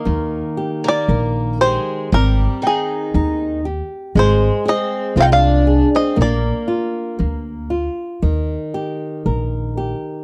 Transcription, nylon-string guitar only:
\new Staff \with { instrumentName = "Nylon-string guitar" } { \time 2/4 \key ees \major \tempo 4 = 58 ees8 g'8 bes'8 g'8 | c'8 g''8 ees'8 g'8 | aes8 aes'8 f'8 aes'8 | bes8 f'8 bes8 f'8 |
ees8 g'8 bes'8 g'8 | }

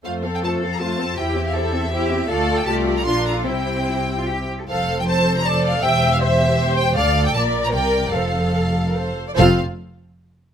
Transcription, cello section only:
\new Staff \with { instrumentName = "Cello section" } { \time 3/4 \key f \major \tempo 4 = 156 r4 a'4 f'4 | g'4 a'4 g'4 | a'4 g'4 f'4 | e'4 e'8. f'16 g'8. a'16 |
f,2. | e,2. | d,4 bes,4 c4 | f,2~ f,8 r8 |
f,8 r2 r8 | }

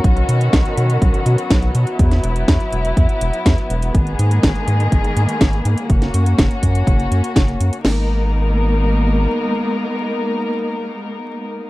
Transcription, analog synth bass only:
\new Staff \with { instrumentName = "Analog synth bass" } { \clef bass \time 4/4 \key gis \minor \tempo 4 = 123 b,,8 b,8 b,,8 b,8 b,,8 b,8 b,,8 b,8 | e,8 e,,8 e,8 e,,8 e,8 e,,8 e,8 e,,8 | gis,,8 gis,8 gis,,8 gis,8 gis,,8 gis,8 gis,,8 gis,8 | fis,,8 fis,8 fis,,8 fis,8 fis,,8 fis,8 fis,,8 fis,8 |
gis,,2. r4 | r1 | }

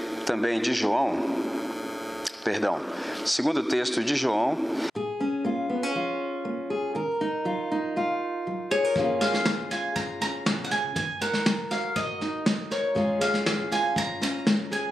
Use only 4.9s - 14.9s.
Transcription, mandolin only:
\new Staff \with { instrumentName = "Mandolin" } { \time 4/4 \key bes \phrygian \tempo 4 = 120 r1 | r2. r8 des''8~ | des''8 f''4 aes''8 bes''8 bes''8.~ bes''32 ges''32 aes''8 | aes''8 ges''4 f''8 ees''4. des''8~ |
des''8 f''4 aes''8 bes''8 bes''4 aes''8 | }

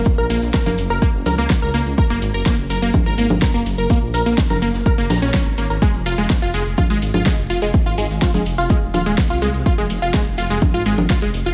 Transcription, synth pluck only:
\new Staff \with { instrumentName = "Synth pluck" } { \time 4/4 \key ges \lydian \tempo 4 = 125 r16 <bes' bes''>16 <bes bes'>16 r16 <bes' bes''>16 <bes bes'>16 r16 <bes' bes''>16 <bes bes'>16 r16 <bes' bes''>16 <bes bes'>16 r16 <bes' bes''>16 <bes bes'>16 r16 | <bes' bes''>16 <bes bes'>16 r16 <bes' bes''>16 <bes bes'>16 r16 <bes' bes''>16 <bes bes'>16 r16 <bes' bes''>16 <bes bes'>16 r16 <bes' bes''>16 <bes bes'>16 r16 <bes' bes''>16 | <bes bes'>16 r16 <bes' bes''>16 <bes bes'>16 r16 <bes' bes''>16 <bes bes'>16 r16 <bes' bes''>16 <bes bes'>16 <bes'' bes'''>16 <des' des''>16 <des' des''>16 r16 <bes bes'>16 <bes' bes''>16 | <aes aes'>16 r16 <f' f''>16 <aes aes'>16 r16 <f' f''>16 <aes aes'>16 r16 <f' f''>16 <aes aes'>16 r16 <f' f''>16 <aes aes'>16 r16 <f' f''>16 <aes aes'>16 |
r16 <f' f''>16 <aes aes'>16 r16 <f' f''>16 <aes aes'>16 r16 <f' f''>16 <aes aes'>16 r16 <f' f''>16 <aes aes'>16 r16 <f' f''>16 <aes aes'>16 r16 | <f' f''>16 <aes aes'>16 r16 <f' f''>16 <aes aes'>16 r16 <f' f''>16 <aes aes'>16 r16 <f' f''>16 <aes aes'>16 r16 <f' f''>16 <aes aes'>16 r16 <f' f''>16 | }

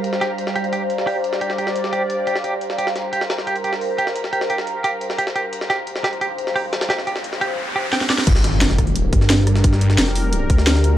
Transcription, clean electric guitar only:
\new Staff \with { instrumentName = "Clean electric guitar" } { \time 4/4 \key g \minor \tempo 4 = 175 r8 g'16 r8. g'16 r16 g'16 r8. g'16 r8. | g'16 r16 g'16 r8. g'16 r8. g'16 r16 g'16 r8. | g'16 r8. g'16 r8. g'16 r16 g'16 r8. g'16 r16 | r8 g'16 r16 g'16 r8. g'16 r8. g'16 r16 g'16 r16 |
r8 g'16 r8. g'16 r16 g'16 r8. g'16 r8. | g'16 r16 g'16 r8. g'16 r8. g'16 r16 g''16 r16 d''16 r16 | r1 | r1 | }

